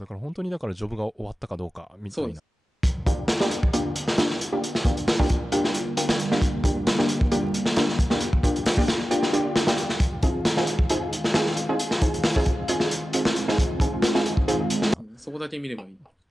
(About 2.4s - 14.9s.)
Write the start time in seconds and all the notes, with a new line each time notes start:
2.83 D3 G3 A#3 F4, kick, closed hi-hat
3.06 A#3 D4 F4 G4, kick, closed hi-hat
3.28 snare, closed hi-hat
3.40 A#3 D4 F4 G4, snare
3.51 closed hi-hat
3.63 kick
3.73 A#3 D4 F4 G4, closed hi-hat
3.96 closed hi-hat
4.08 snare
4.18 A#3 D4 F4 G4, snare, closed hi-hat
4.30 snare
4.41 closed hi-hat
4.52 A#3 D4 F4 G4
4.64 closed hi-hat
4.75 snare
4.85 A#3 D4 F4 G4, kick, closed hi-hat
4.97 closed hi-hat
5.08 snare, open hi-hat
5.19 A#3 D4 F4 G4, kick
5.29 kick, closed hi-hat
5.52 A#3 D4 F4 G4, closed hi-hat
5.64 snare
5.74 closed hi-hat
5.97 A#3 D4 F4 G4, closed hi-hat
6.09 snare
6.19 closed hi-hat
6.31 A#3 D4 F4 G4, snare
6.42 kick, closed hi-hat
6.64 A#3 D4 F4 G4, kick, closed hi-hat
6.87 snare, closed hi-hat
6.99 A#3 D4 F4 G4, snare
7.09 closed hi-hat
7.21 kick
7.32 A#3 D4 F4 G4, closed hi-hat
7.54 closed hi-hat
7.66 snare
7.76 A#3 D4 F4 G4, snare, closed hi-hat
7.89 snare
7.99 kick, closed hi-hat
8.10 A#3 D4 F4 G4, snare
8.20 closed hi-hat
8.33 kick
8.43 A#3 D4 F4 G4, kick, closed hi-hat
8.56 closed hi-hat
8.66 snare, open hi-hat
8.77 A#3 D4 F4 G4, kick
8.88 snare, closed hi-hat
9.11 A#3 D4 F4 G4, closed hi-hat
9.23 snare
9.33 A#3 D4 F4 G4, closed hi-hat
9.56 snare, closed hi-hat
9.67 A#3 D4 F4 G4, snare, closed hi-hat
9.78 closed hi-hat
9.89 snare
10.00 D#3 G#3 C4, kick, closed hi-hat
10.23 C4 D#4 F4 G#4, kick, closed hi-hat
10.45 snare, closed hi-hat
10.57 C4 D#4 F4 G#4, snare
10.67 closed hi-hat
10.79 kick
10.89 C4 D#4 F4 G#4, closed hi-hat
11.13 closed hi-hat
11.24 snare
11.34 C4 D#4 F4 G#4, snare, closed hi-hat
11.46 snare
11.57 closed hi-hat
11.69 C4 D#4 F4 G#4
11.79 closed hi-hat
11.91 snare
12.02 C4 D#4 F4 G#4, kick, closed hi-hat
12.14 closed hi-hat
12.24 snare, open hi-hat
12.36 C4 D#4 F4 G#4, kick
12.46 kick, closed hi-hat
12.68 C4 D#4 F4 G#4, closed hi-hat
12.80 snare
12.91 closed hi-hat
13.13 C4 D#4 F4 G#4, closed hi-hat
13.25 snare
13.36 closed hi-hat
13.48 C4 D#4 F4 G#4, snare
13.58 kick, closed hi-hat
13.80 C4 D#4 F4 G#4, kick, closed hi-hat
14.02 snare, closed hi-hat
14.15 C4 D#4 F4 G#4, snare
14.26 closed hi-hat
14.37 kick
14.48 C4 D#4 F4 G#4, closed hi-hat
14.70 closed hi-hat
14.82 snare